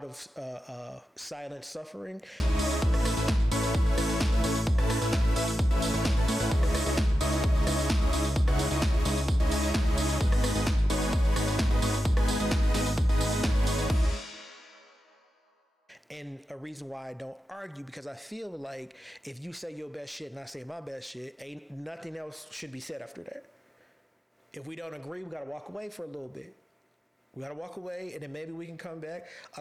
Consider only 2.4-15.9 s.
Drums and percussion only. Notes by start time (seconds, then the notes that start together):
2.48 tambourine
2.59 open hi-hat, tambourine
2.71 tambourine
2.82 kick, tambourine
2.94 cross-stick, open hi-hat, tambourine
3.05 cross-stick, open hi-hat, tambourine
3.17 tambourine
3.28 kick, snare, tambourine
3.40 tambourine
3.51 open hi-hat, tambourine
3.63 tambourine
3.74 kick, tambourine
3.86 tambourine
3.98 cross-stick, open hi-hat, tambourine
4.09 tambourine
4.20 kick, snare, tambourine
4.32 tambourine
4.44 open hi-hat, tambourine
4.55 tambourine
4.67 kick, tambourine
4.78 cross-stick, tambourine
4.90 cross-stick, open hi-hat, tambourine
5.02 tambourine
5.13 kick, snare, tambourine
5.25 tambourine
5.36 open hi-hat, tambourine
5.48 tambourine
5.59 kick, tambourine
5.71 tambourine
5.82 open hi-hat, tambourine
5.94 tambourine
6.05 kick, snare, tambourine
6.17 tambourine
6.28 open hi-hat, tambourine
6.40 tambourine
6.51 kick, tambourine
6.63 cross-stick, open hi-hat, tambourine
6.75 cross-stick, open hi-hat, tambourine
6.86 tambourine
6.97 kick, snare, tambourine
7.09 tambourine
7.21 open hi-hat, tambourine
7.32 tambourine
7.44 kick, tambourine
7.55 tambourine
7.67 cross-stick, open hi-hat, tambourine
7.78 tambourine
7.90 kick, snare, tambourine
8.02 tambourine
8.13 open hi-hat, tambourine
8.25 tambourine
8.36 kick, tambourine
8.48 cross-stick, tambourine
8.59 open hi-hat, tambourine
8.71 tambourine
8.82 kick, snare, tambourine
8.94 tambourine
9.05 open hi-hat, tambourine
9.17 tambourine
9.28 kick, tambourine
9.40 tambourine
9.51 open hi-hat, tambourine
9.63 tambourine
9.74 kick, snare, tambourine
9.86 tambourine
9.98 open hi-hat, tambourine
10.09 tambourine
10.21 kick, tambourine
10.32 cross-stick, open hi-hat, tambourine
10.44 cross-stick, open hi-hat, tambourine
10.55 tambourine
10.67 kick, snare, tambourine
10.78 tambourine
10.90 open hi-hat, tambourine
11.02 tambourine
11.13 kick, tambourine
11.25 tambourine
11.36 cross-stick, open hi-hat, tambourine
11.48 tambourine
11.59 kick, snare, tambourine
11.71 tambourine
11.82 open hi-hat, tambourine
11.94 tambourine
12.05 kick, tambourine
12.17 cross-stick, tambourine
12.28 open hi-hat, tambourine
12.40 tambourine
12.51 kick, snare, tambourine
12.63 tambourine
12.74 snare, open hi-hat, tambourine
12.86 tambourine
12.98 kick, tambourine
13.09 tambourine
13.21 open hi-hat, tambourine
13.32 tambourine
13.43 kick, snare, tambourine
13.55 tambourine
13.67 open hi-hat, tambourine
13.78 tambourine
13.90 kick, crash